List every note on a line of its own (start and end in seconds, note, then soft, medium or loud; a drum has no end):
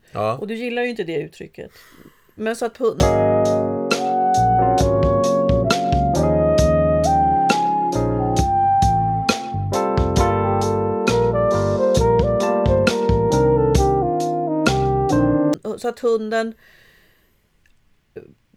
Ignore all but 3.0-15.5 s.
3.00 3.74 G#1 medium
3.00 8.35 C#3 medium
3.00 4.33 F#3 medium
3.00 6.11 F#3 medium
3.00 4.34 A#3 medium
3.00 6.11 A#3 medium
3.00 4.34 C#4 medium
3.00 4.35 G#4 medium
3.00 3.66 D#5 medium
3.00 kick loud
3.00 closed hi-hat medium
3.45 closed hi-hat medium
3.91 4.83 F#5 medium
3.91 cross-stick loud
3.91 closed hi-hat medium
4.34 4.73 A#1 medium
4.34 closed hi-hat medium
4.59 6.09 F#3 medium
4.59 6.10 A#3 medium
4.59 4.66 C4 medium
4.59 6.11 F4 medium
4.67 6.14 C#4 medium
4.78 5.17 G#1 medium
4.78 5.64 C#5 medium
4.78 kick medium
4.78 closed hi-hat medium
5.03 kick medium
5.24 closed hi-hat medium
5.49 5.66 A#1 medium
5.49 kick medium
5.64 5.73 E5 medium
5.70 6.15 F5 medium
5.70 cross-stick loud
5.70 closed hi-hat medium
5.92 6.10 C#2 medium
5.92 kick medium
6.13 6.52 D#2 medium
6.13 7.67 F3 medium
6.13 8.36 G#3 medium
6.13 7.68 C#4 medium
6.13 7.68 D#4 medium
6.13 10.13 F4 medium
6.13 6.23 G4 medium
6.13 7.08 D#5 loud
6.13 closed hi-hat medium
6.23 7.72 G#4 medium
6.58 7.32 D#2 medium
6.58 kick loud
6.58 closed hi-hat medium
7.04 7.53 G5 medium
7.04 closed hi-hat medium
7.49 7.91 G#5 medium
7.49 cross-stick loud
7.49 closed hi-hat medium
7.92 8.40 A#1 medium
7.92 8.38 F3 medium
7.92 8.39 C#4 medium
7.92 8.39 D#4 medium
7.92 8.40 G#4 medium
7.92 closed hi-hat medium
8.20 9.70 G5 loud
8.36 8.76 G1 medium
8.36 10.16 C3 medium
8.36 10.15 A3 medium
8.36 kick medium
8.36 closed hi-hat medium
8.82 9.20 A1 medium
8.82 kick medium
8.82 closed hi-hat medium
9.29 muted fingered electric bass stroke soft
9.29 cross-stick loud
9.29 closed hi-hat medium
9.54 9.70 G1 medium
9.72 10.11 G3 medium
9.72 10.11 C4 medium
9.72 10.12 F4 medium
9.72 10.13 A4 medium
9.72 closed hi-hat medium
9.98 10.14 F1 medium
9.98 kick medium
10.16 10.91 G1 medium
10.16 11.33 G3 medium
10.16 11.34 A#3 medium
10.16 10.30 F4 medium
10.16 11.34 F4 medium
10.16 kick loud
10.16 closed hi-hat medium
10.20 11.35 A4 medium
10.44 10.66 G4 medium
10.61 11.08 A4 medium
10.61 closed hi-hat medium
11.07 11.45 A#1 medium
11.07 11.31 A#4 medium
11.07 cross-stick medium
11.07 closed hi-hat medium
11.33 11.74 D5 medium
11.51 11.73 G1 medium
11.51 12.29 G3 medium
11.51 12.29 A#3 medium
11.51 12.30 F4 medium
11.51 12.30 A#4 medium
11.51 open hi-hat soft
11.78 11.96 C5 medium
11.95 12.34 A#1 medium
11.95 kick medium
11.95 closed hi-hat medium
11.99 12.25 A#4 medium
12.19 12.67 D5 medium
12.19 kick medium
12.40 13.18 G3 medium
12.40 12.48 A3 soft
12.40 13.19 F4 medium
12.40 13.19 A5 medium
12.40 closed hi-hat medium
12.48 13.22 A#3 medium
12.66 12.83 G1 medium
12.66 12.90 C5 medium
12.66 kick medium
12.87 13.58 A#4 medium
12.87 muted fingered electric bass stroke soft
12.87 cross-stick loud
12.87 closed hi-hat medium
13.09 13.27 A1 medium
13.09 kick medium
13.30 14.05 C2 medium
13.30 14.84 D#3 medium
13.30 14.84 C4 medium
13.30 14.85 D4 medium
13.30 14.85 A#4 medium
13.30 closed hi-hat medium
13.57 13.76 A4 medium
13.75 14.04 G4 medium
13.75 kick loud
13.75 closed hi-hat medium
14.02 14.49 F4 medium
14.20 closed hi-hat medium
14.48 14.69 D#4 medium
14.66 15.03 C2 medium
14.66 15.13 G4 medium
14.66 cross-stick loud
14.66 closed hi-hat medium
15.09 15.31 A#1 medium
15.09 15.17 D3 medium
15.09 15.54 C4 medium
15.09 15.54 D4 medium
15.09 15.54 C5 medium
15.09 closed hi-hat medium
15.16 15.54 D#3 medium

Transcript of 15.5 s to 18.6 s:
så att hunden eh,